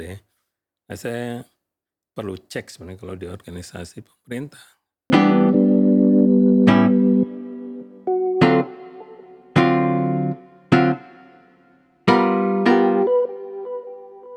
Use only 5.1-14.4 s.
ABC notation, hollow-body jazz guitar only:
X:1
M:4/4
L:1/8
Q:"Swing" 1/4=104
K:G
V:1 name="Hollow-body jazz guitar"
[E,B,DG] z4 [A,,G,^CE] z2 | z3 [D,F,C^E] z3 [D,F,CE]- | [D,F,C^E]2 z [D,F,CE] z4 | [G,B,=F^A]2 [G,B,FA] z4 z |]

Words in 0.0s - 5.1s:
ya. Nah saya perlu cek sebenarnya kalau di organisasi pemerintah.